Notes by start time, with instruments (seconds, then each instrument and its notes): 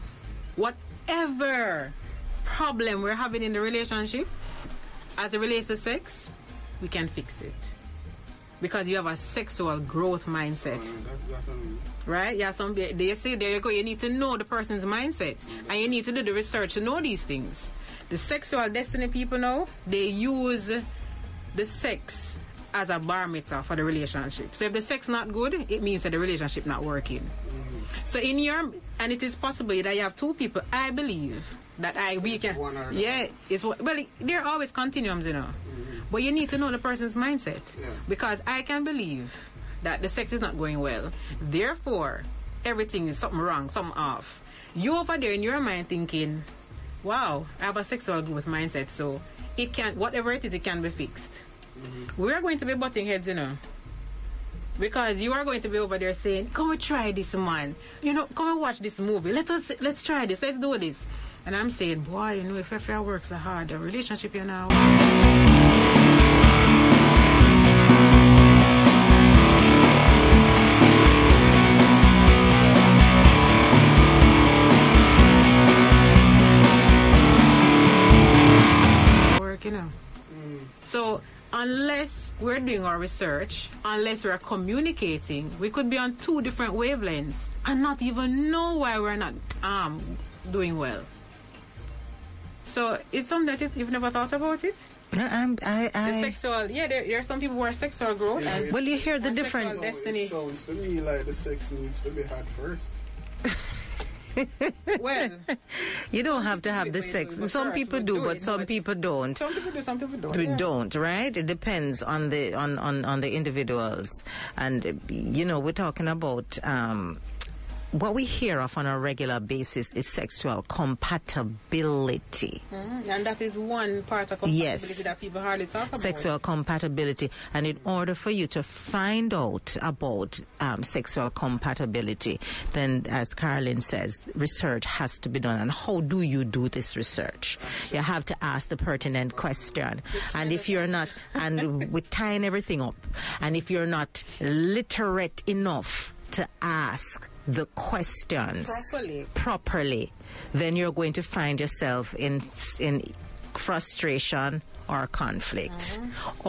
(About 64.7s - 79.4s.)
64.73 overdriven electric guitar B2 F#3 B3, ride
64.97 overdriven electric guitar B2 F#3 B3, snare, ride
65.22 overdriven electric guitar B2 F#3 B3, kick, ride
65.46 overdriven electric guitar D2 A2 D3, kick, ride
65.70 overdriven electric guitar D2 A2 D3, ride
65.84 snare
65.94 overdriven electric guitar D2 A2 D3, snare, ride
66.18 overdriven electric guitar D2 A2 D3, kick, ride
66.41 overdriven electric guitar D2 A2 D3, kick, ride
66.66 overdriven electric guitar D2 A2 D3, ride
66.90 overdriven electric guitar D2 A2 D3, snare, ride
67.15 overdriven electric guitar D2 A2 D3, kick, ride
67.39 overdriven electric guitar B2 F#3 B3, kick, ride
67.64 overdriven electric guitar B2 F#3 B3, ride
67.88 overdriven electric guitar B2 F#3 B3, snare, ride
68.11 overdriven electric guitar B2 F#3 B3, kick, ride
68.37 overdriven electric guitar B2 F#3 B3, kick, ride
68.62 overdriven electric guitar B2 F#3 B3, ride
68.86 overdriven electric guitar B2 F#3 B3, snare, ride
69.10 overdriven electric guitar B2 F#3 B3, kick, ride
69.34 overdriven electric guitar D2 A2 D3, kick, ride
69.58 overdriven electric guitar D2 A2 D3, ride
69.71 snare
69.83 overdriven electric guitar D2 A2 D3, snare, ride
70.08 overdriven electric guitar D2 A2 D3, kick, ride
70.32 overdriven electric guitar D2 A2 D3, kick, ride
70.56 overdriven electric guitar D2 A2 D3, ride
70.81 overdriven electric guitar D2 A2 D3, snare, ride
71.06 overdriven electric guitar D2 A2 D3, kick, ride
71.30 overdriven electric guitar B2 F#3 B3, kick, crash
71.54 overdriven electric guitar B2 F#3 B3, ride
71.67 snare
71.79 overdriven electric guitar B2 F#3 B3, snare, ride
72.02 overdriven electric guitar B2 F#3 B3, kick, ride
72.27 overdriven electric guitar B2 F#3 B3, kick, ride
72.50 overdriven electric guitar B2 F#3 B3, ride
72.75 overdriven electric guitar B2 F#3 B3, snare, ride
72.99 overdriven electric guitar B2 F#3 B3, kick, ride
73.23 overdriven electric guitar D2 A2 D3, kick, ride
73.48 overdriven electric guitar D2 A2 D3, ride
73.61 snare
73.72 overdriven electric guitar D2 A2 D3, snare, ride
73.97 overdriven electric guitar D2 A2 D3, kick, ride
74.21 overdriven electric guitar D2 A2 D3, kick, ride
74.46 overdriven electric guitar D2 A2 D3, ride
74.70 overdriven electric guitar D2 A2 D3, snare, ride
74.94 overdriven electric guitar D2 A2 D3, kick, ride
75.18 overdriven electric guitar B2 F#3 B3, kick, ride
75.42 overdriven electric guitar B2 F#3 B3, ride
75.65 overdriven electric guitar B2 F#3 B3, snare, ride
75.90 overdriven electric guitar B2 F#3 B3, kick, ride
76.15 overdriven electric guitar B2 F#3 B3, kick, ride
76.39 overdriven electric guitar B2 F#3 B3, ride
76.63 overdriven electric guitar B2 F#3 B3, snare, ride
76.89 overdriven electric guitar B2 F#3 B3, kick, ride
77.13 overdriven electric guitar D2 A2 D3, kick, snare
77.36 overdriven electric guitar D2 A2 D3, snare
77.60 overdriven electric guitar D2 A2 D3, high tom
77.86 overdriven electric guitar D2 A2 D3, high tom
78.10 overdriven electric guitar D2 A2 D3, kick, mid tom
78.22 mid tom
78.33 overdriven electric guitar D2 A2 D3, mid tom
78.46 mid tom
78.58 overdriven electric guitar D2 A2 D3, mid tom
78.71 floor tom
78.83 overdriven electric guitar D2 A2 D3, floor tom
78.94 floor tom
79.06 overdriven electric guitar D2 A2 D3, kick, crash
79.30 overdriven electric guitar F2 C3 F3, crash